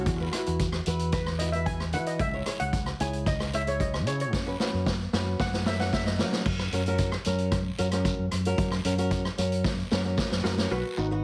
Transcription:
0.01 steel pan F#4
0.06 fingered electric bass E2, steel pan F#4, kick, closed hi-hat, long guiro
0.17 nylon-string guitar E4 F#4, steel pan F#4
0.21 steel pan F#4, nylon-string guitar B4
0.31 nylon-string guitar E4 F#4 B4, steel pan F#4, cross-stick, closed hi-hat
0.39 steel pan F#4
0.46 fingered electric bass E2, steel pan F#4, closed hi-hat
0.59 kick, closed hi-hat, short guiro
0.72 cross-stick
0.86 fingered electric bass E2, nylon-string guitar E4 F#4 B4, closed hi-hat, short guiro
0.99 closed hi-hat
1.12 steel pan B4, kick, closed hi-hat, short guiro, long guiro
1.26 cross-stick
1.39 nylon-string guitar E4 F#4 B4, steel pan D#5, closed hi-hat
1.52 nylon-string guitar E4 F#4 B4, steel pan E5, closed hi-hat
1.66 steel pan G#5, kick, closed hi-hat
1.80 cross-stick
1.93 fingered electric bass E3, nylon-string guitar E4 F#4 B4, steel pan F#5, closed hi-hat, short guiro
2.06 steel pan D#5, closed hi-hat
2.19 fingered electric bass C#2, steel pan E5, kick, closed hi-hat, long guiro
2.33 nylon-string guitar E4 G#4 C#5
2.46 nylon-string guitar E4 G#4 C#5, cross-stick, closed hi-hat
2.60 fingered electric bass C#2, steel pan F#5, closed hi-hat
2.73 kick, closed hi-hat, short guiro
2.86 cross-stick
3.00 fingered electric bass C#2, nylon-string guitar E4 G#4 C#5, steel pan G#5, closed hi-hat, short guiro
3.13 closed hi-hat
3.26 steel pan D#5, kick, closed hi-hat, short guiro, long guiro
3.40 cross-stick
3.53 nylon-string guitar E4 G#4 C#5, steel pan E5, closed hi-hat
3.67 nylon-string guitar E4 G#4 C#5, steel pan C#5, closed hi-hat
3.80 steel pan D#5, kick, closed hi-hat
3.94 cross-stick
4.06 fingered electric bass C#3, nylon-string guitar E4 G#4 C#5, steel pan C#5, closed hi-hat, short guiro
4.20 steel pan C#5, closed hi-hat
4.33 fingered electric bass F#2, kick, snare, long guiro
4.47 nylon-string guitar C#4 F#4 B4
4.60 nylon-string guitar C#4 F#4 B4, snare
4.74 fingered electric bass F#2
4.86 kick, snare, short guiro
5.13 fingered electric bass F#2, nylon-string guitar C#4 F#4 B4, snare
5.40 fingered electric bass F#2, steel pan F#5, kick, snare, short guiro, long guiro
5.53 snare
5.66 nylon-string guitar C#4 F#4 A#4, steel pan E5, snare
5.80 nylon-string guitar C#4 F#4 A#4, steel pan F#5, snare
5.93 steel pan E5, kick, snare
6.06 steel pan D#5, snare
6.19 fingered electric bass F#3, nylon-string guitar C#4 F#4 A#4, snare, short guiro
6.33 snare
6.46 fingered electric bass F#2, kick, crash, long guiro
6.59 cross-stick
6.72 fingered electric bass F#2, nylon-string guitar C#4 F#4 A#4, closed hi-hat
6.86 nylon-string guitar C#4 F#4 A#4, closed hi-hat
6.98 kick, closed hi-hat, short guiro
7.12 cross-stick
7.25 fingered electric bass F#2, nylon-string guitar C#4 F#4 A#4, closed hi-hat, short guiro
7.38 closed hi-hat
7.52 kick, cross-stick, closed hi-hat, long guiro
7.78 fingered electric bass F#2, nylon-string guitar C#4 F#4 A#4, closed hi-hat, short guiro
7.91 nylon-string guitar C#4 F#4 A#4, cross-stick, closed hi-hat
8.05 kick, closed hi-hat, short guiro
8.19 fingered electric bass F#2
8.31 fingered electric bass F#2, cross-stick, closed hi-hat
8.45 nylon-string guitar C#4 F#4 A#4, closed hi-hat
8.58 fingered electric bass F#2, kick, closed hi-hat, long guiro
8.72 cross-stick
8.85 fingered electric bass F#2, nylon-string guitar C#4 F#4 A#4, closed hi-hat
8.98 nylon-string guitar C#4 F#4 A#4, closed hi-hat
9.11 kick, closed hi-hat, short guiro
9.25 cross-stick
9.38 fingered electric bass F#2, nylon-string guitar C#4 F#4 A#4, closed hi-hat, short guiro
9.52 closed hi-hat
9.64 kick, snare, long guiro
9.91 fingered electric bass F#2, nylon-string guitar C#4 F#4 A#4, snare, short guiro
10.05 nylon-string guitar C#4 F#4 A#4
10.17 kick, snare, short guiro
10.31 fingered electric bass F#2, snare
10.44 fingered electric bass F#2, steel pan F#4 A#4, snare
10.57 nylon-string guitar C#4 F#4 A#4, snare
10.71 fingered electric bass B1, steel pan F#4 B4, long guiro
10.97 fingered electric bass G#1, nylon-string guitar B3 D#4 F#4, steel pan D#4 F#4, short guiro
11.11 nylon-string guitar B3 D#4 F#4

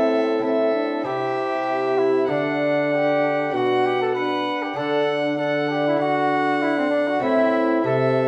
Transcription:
Already playing: lute A2 C4 E4, bassoon A2, trombone C4, cornet A4, violin E5
0.39 lute C4 E4, trombone C4, cornet A4
0.44 violin E5
0.74 trombone D4
1.03 bassoon C3, lute C3 C4 E4, trombone E4, cornet G4, violin E5
1.98 cornet E4
2.27 bassoon D3, lute D3 A3 D4, trombone D4, cornet D4, violin F#5
2.94 cornet G4
3.51 bassoon B2, lute B2 D4, trombone D4, violin F#5
3.55 cornet F#4
3.85 cornet G4
4.01 cornet A4
4.14 trombone D4, cornet B4, violin F#5
4.63 cornet G4
4.74 bassoon D3, lute D3 D4, trombone D4, cornet A4, violin F#5
5.37 trombone D4, cornet A4, violin F#5
5.70 cornet G4
5.87 cornet E4
5.97 lute D4, trombone D4, cornet F#4, violin F#5
6.62 cornet E4
6.78 cornet C4
6.90 cornet D4
7.08 cornet F#4
7.19 bassoon A2, lute A2 A3 C4 E4, trombone C4, violin E5
7.23 cornet E4
7.84 bassoon C3, lute C3, trombone C4, cornet A4, violin E5

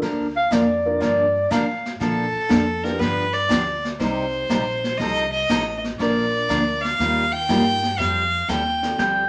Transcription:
0.02 upright bass D2, steel-string acoustic guitar D3 F3 A#3 D4 A#4, brush sweep, kick, snare
0.36 clarinet F5
0.51 upright bass F2, steel-string acoustic guitar D3 F3 A#3 D4 A#4, clarinet D5, kick, snare, hi-hat pedal
0.85 upright piano F3 A#3 D4 F4 A#4
1.00 upright bass G2, steel-string acoustic guitar D3 F3 A#3 D4 A#4, clarinet D5, brush sweep, kick, snare
1.51 upright bass A2, steel-string acoustic guitar D3 F3 A#3 D4 A#4, clarinet F5, kick, snare, hi-hat pedal
1.86 snare
2.00 upright bass A#2, steel-string acoustic guitar D3 F3 A#3 D4 A4, fiddle A4, brush sweep, kick, snare
2.35 muted upright bass stroke
2.49 upright bass F2, steel-string acoustic guitar D3 F3 A#3 D4 A4, kick, snare, hi-hat pedal
2.83 upright piano G3 B3 D4 F4 G4, fiddle A#4, snare
2.99 upright bass G2, steel-string acoustic guitar D3 F3 B3 D4 G4, fiddle B4, brush sweep, kick, snare
3.34 fiddle D5
3.49 upright bass D2, steel-string acoustic guitar D3 F3 B3 D4 G4, kick, snare, hi-hat pedal
3.85 snare
3.99 upright bass C2, steel-string acoustic guitar C3 G3 C4 D#4 G4, upright piano G3 C4 D#4 G4 C5, fiddle C5, brush sweep, kick, snare
4.50 upright bass A#1, steel-string acoustic guitar C3 G3 C4 D#4 G4, kick, snare, hi-hat pedal
4.84 snare
4.97 upright bass C2, steel-string acoustic guitar C3 F3 C4 D#4 A4, fiddle D#5, brush sweep, kick, snare
5.32 fiddle D#5
5.49 upright bass A1, steel-string acoustic guitar C3 F3 C4 D#4 A4, kick, snare, hi-hat pedal
5.84 snare
5.99 upright bass A#1, steel-string acoustic guitar D3 F3 A#3 D4 A#4, upright piano F3 A#3 D4 F4 A#4, fiddle D5, brush sweep, kick, snare
6.49 upright bass D2, steel-string acoustic guitar D3 F3 A#3 D4 A#4, kick, snare, hi-hat pedal
6.82 fiddle F5, snare
6.99 upright bass D#2, steel-string acoustic guitar D#3 G3 A#3 F4 G4, brush sweep, kick, snare
7.32 fiddle G5
7.49 upright bass G2, steel-string acoustic guitar D#3 G3 A#3 F4 G4, upright piano G3 A#3 D#4 F4 G4, kick, snare, hi-hat pedal
7.83 snare
7.98 upright bass F2, steel-string acoustic guitar F3 G3 C4 G4 A4, fiddle F5, brush sweep, kick, snare
8.48 upright bass D#2, steel-string acoustic guitar F3 G3 C4 G4 A4, fiddle G5, kick, snare, hi-hat pedal
8.83 upright piano G3 A3 C4 F4 G4, snare
8.98 upright bass D2, steel-string acoustic guitar F3 G3 C4 G4 A4, pedal steel guitar G5, brush sweep, kick, snare

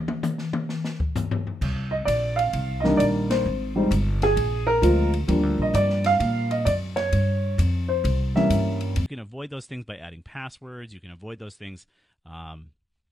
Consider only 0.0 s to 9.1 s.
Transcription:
0.08 mid tom
0.23 hi-hat pedal, mid tom
0.38 snare
0.53 mid tom
0.69 snare
0.84 snare
1.00 kick
1.16 floor tom, hi-hat pedal
1.31 floor tom
1.47 floor tom
1.61 upright bass C2, kick, crash
1.91 grand piano D#5
2.05 upright bass A#1, grand piano D5, kick, hi-hat pedal, ride
2.36 grand piano F5, ride
2.53 upright bass C2, kick, ride
2.80 grand piano D#3 D#5, snare
2.84 grand piano G3 A#3 D4
2.97 upright bass A#1, grand piano D5, kick, hi-hat pedal, ride
3.30 grand piano C5, snare, ride
3.46 upright bass G#1
3.76 grand piano G3 G#3 C4 D#4
3.91 upright bass G1, hi-hat pedal, ride
4.22 grand piano G#4, snare, ride
4.37 upright bass A#1, kick, ride
4.67 grand piano A#4
4.82 upright bass D2, grand piano F3 G#3 C4 F4, hi-hat pedal, ride
5.14 ride
5.28 upright bass D#2, grand piano F3 G3 A#3 D4, kick, ride
5.43 upright bass D2
5.58 upright bass A#1
5.62 grand piano D#5
5.74 upright bass G2, grand piano D5, kick, hi-hat pedal, ride
5.90 snare
6.04 grand piano F5, snare, ride
6.20 upright bass A#2, kick, ride
6.51 grand piano D#5, ride
6.65 upright bass F#2, grand piano D5, kick, hi-hat pedal, ride
6.96 grand piano C#5, snare, ride
7.12 upright bass G2, ride
7.58 upright bass F2, hi-hat pedal, ride
7.88 grand piano C5
8.04 upright bass C2, kick, ride
8.35 grand piano E3 G3 A#3 C#4 E5, snare
8.50 upright bass G2, hi-hat pedal, ride
8.81 ride
8.96 upright bass F2, ride

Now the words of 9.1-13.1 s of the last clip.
can avoid those things by adding passwords. You can avoid those things. Um,